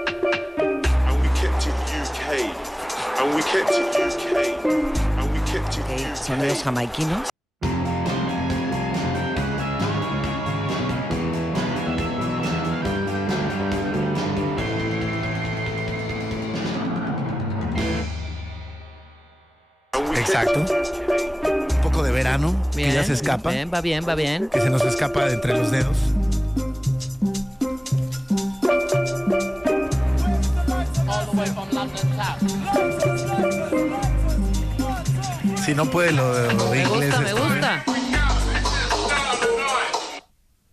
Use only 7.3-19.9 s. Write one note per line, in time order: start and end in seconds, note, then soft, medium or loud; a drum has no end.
7.63 8.01 F1 medium
7.63 7.83 F2 medium
7.63 7.83 C3 medium
7.63 7.84 F3 medium
7.63 kick loud
7.63 closed hi-hat medium
7.84 8.05 F2 medium
7.84 8.06 C3 medium
7.84 8.06 F3 medium
7.84 closed hi-hat medium
8.05 8.25 C2 medium
8.05 8.27 F2 medium
8.05 8.28 C3 medium
8.05 8.28 F3 medium
8.05 9.79 G#3 medium
8.05 8.28 C5 medium
8.05 snare loud
8.05 closed hi-hat medium
8.27 8.48 F2 medium
8.27 8.49 C3 medium
8.27 8.49 F3 medium
8.27 9.36 F4 medium
8.27 8.89 G#5 medium
8.27 closed hi-hat medium
8.37 8.57 F1 medium
8.49 8.70 F2 medium
8.49 8.70 C3 medium
8.49 8.70 F3 medium
8.49 8.92 C4 medium
8.49 kick loud
8.49 closed hi-hat medium
8.71 8.90 C2 medium
8.71 8.90 F2 medium
8.71 8.91 C3 medium
8.71 8.91 F3 medium
8.71 closed hi-hat medium
8.92 9.12 F2 medium
8.92 9.13 C3 medium
8.92 9.13 F3 loud
8.92 9.37 C4 medium
8.92 snare loud
8.92 closed hi-hat medium
9.03 9.23 F1 medium
9.14 9.35 F2 medium
9.14 9.35 C3 medium
9.14 9.35 F3 medium
9.14 9.36 G5 medium
9.14 closed hi-hat medium
9.36 9.75 C#2 medium
9.36 9.57 C#3 medium
9.36 9.58 G#3 medium
9.36 9.58 C#4 loud
9.36 9.59 F#5 medium
9.36 kick loud
9.36 closed hi-hat medium
9.58 9.79 C#3 medium
9.58 9.80 G#3 medium
9.58 9.80 C#4 medium
9.58 9.82 E5 medium
9.58 closed hi-hat medium
9.79 9.99 G#1 medium
9.79 10.01 C#3 medium
9.79 10.02 G#3 medium
9.79 10.02 C#4 medium
9.79 10.86 C#5 medium
9.79 snare loud
9.79 closed hi-hat medium
9.92 snare soft
10.02 10.23 C#3 medium
10.02 10.24 G#3 medium
10.02 10.24 C#4 medium
10.02 11.12 E4 medium
10.02 closed hi-hat medium
10.11 10.32 C#2 medium
10.24 10.45 C#3 medium
10.24 10.46 G#3 medium
10.24 10.46 C#4 medium
10.24 kick loud
10.24 closed hi-hat medium
10.45 10.65 G#1 medium
10.45 10.66 C#3 medium
10.45 10.67 G#3 medium
10.45 10.67 C#4 medium
10.45 closed hi-hat medium
10.67 10.88 C#3 medium
10.67 10.89 G#3 medium
10.67 10.89 C#4 medium
10.67 snare loud
10.67 closed hi-hat medium
10.78 10.98 B1 medium
10.89 11.10 C#3 medium
10.89 11.10 G#3 medium
10.89 11.10 C#4 medium
10.89 kick medium
10.89 closed hi-hat medium
11.10 11.49 E2 medium
11.10 11.32 E2 medium
11.10 11.33 B2 medium
11.10 11.33 E3 loud
11.10 kick loud
11.10 closed hi-hat medium
11.33 11.53 E2 medium
11.33 11.53 B2 medium
11.33 11.54 E3 medium
11.33 closed hi-hat medium
11.53 11.73 B1 medium
11.53 11.75 E2 medium
11.53 11.76 B2 medium
11.53 11.76 E3 medium
11.53 12.63 G#3 medium
11.53 11.76 B4 medium
11.53 snare loud
11.53 closed hi-hat medium
11.67 snare soft
11.75 11.96 E2 medium
11.75 11.96 B2 medium
11.75 11.97 E3 loud
11.75 12.85 E4 medium
11.75 11.87 G#5 medium
11.75 closed hi-hat medium
11.86 12.07 E2 medium
11.86 12.37 E5 medium
11.97 12.18 E2 medium
11.97 12.19 B2 medium
11.97 12.20 E3 medium
11.97 12.39 B3 medium
11.97 kick loud
11.97 closed hi-hat medium
12.19 12.39 B1 medium
12.19 12.38 E2 medium
12.19 12.39 B2 medium
12.19 12.39 E3 medium
12.19 closed hi-hat medium
12.39 12.61 E2 medium
12.39 12.62 B2 medium
12.39 12.62 E3 medium
12.39 13.71 B3 medium
12.39 12.74 E5 medium
12.43 snare loud
12.43 closed hi-hat medium
12.51 12.71 E2 medium
12.62 12.83 E2 medium
12.62 12.84 B2 medium
12.62 12.84 E3 medium
12.62 closed hi-hat medium
12.71 12.82 F5 medium
12.82 13.05 G2 loud
12.82 13.24 G2 medium
12.82 13.06 D3 medium
12.82 13.06 G3 medium
12.82 14.10 G5 medium
12.82 kick loud
12.82 closed hi-hat medium
13.06 13.26 G2 medium
13.06 13.27 D3 medium
13.06 13.27 G3 medium
13.06 closed hi-hat medium
13.27 13.47 D2 medium
13.27 13.48 G2 medium
13.27 13.48 D3 medium
13.27 13.49 G3 medium
13.27 snare loud
13.27 closed hi-hat medium
13.49 13.69 G2 medium
13.49 13.70 D3 medium
13.49 13.70 G3 loud
13.49 14.58 D4 medium
13.49 closed hi-hat medium
13.60 13.80 G2 medium
13.71 13.91 G2 medium
13.71 13.91 D3 medium
13.71 13.91 G3 medium
13.71 14.13 B3 medium
13.71 kick loud
13.71 closed hi-hat medium
13.92 14.12 D2 medium
13.92 14.12 G2 medium
13.92 14.13 D3 medium
13.92 14.14 G3 medium
13.92 closed hi-hat medium
14.13 14.35 G2 medium
14.13 14.35 D3 loud
14.13 14.36 G3 loud
14.13 14.58 B3 medium
14.13 snare loud
14.13 closed hi-hat medium
14.25 14.45 G2 medium
14.36 14.57 G2 medium
14.36 14.56 D3 medium
14.36 14.57 G3 medium
14.36 kick medium
14.36 closed hi-hat medium
14.56 17.68 A1 medium
14.56 17.75 A2 medium
14.56 17.77 E3 medium
14.56 17.79 A3 loud
14.56 17.79 C4 loud
14.56 17.80 E4 medium
14.56 17.67 C6 medium
14.56 kick loud
14.56 crash medium
14.80 kick medium
14.80 crash soft
14.91 crash soft
15.01 kick medium
15.01 crash soft
15.13 crash soft
15.23 kick medium
15.23 crash soft
15.35 crash soft
15.45 kick medium
15.45 crash soft
15.57 crash soft
15.66 kick medium
15.66 crash soft
15.77 crash soft
15.88 kick medium
15.88 crash soft
15.99 crash soft
16.09 kick medium
16.09 crash soft
16.20 crash soft
16.31 kick medium
16.31 crash soft
16.42 crash soft
16.54 snare medium
16.64 snare medium
16.74 high tom medium
16.85 high tom medium
16.96 high tom medium
17.07 mid tom medium
17.18 mid tom medium
17.29 mid tom medium
17.40 mid tom medium
17.50 mid tom medium
17.61 floor tom loud
17.72 17.96 A2 medium
17.72 17.94 C6 medium
17.72 floor tom loud
17.77 17.95 A1 medium
17.77 17.97 E3 medium
17.77 17.98 A3 loud
17.77 17.98 C4 medium
17.77 17.98 E4 medium
17.77 17.98 B4 loud
17.77 kick loud
17.77 snare medium
17.77 crash loud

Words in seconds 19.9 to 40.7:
And we kept Exacto. Un poco de verano, Bien, que ya se escapa, Bien, va bien, va bien. que se nos escapa de entre los dedos. Si no puede lo de, Me gusta, me gusta.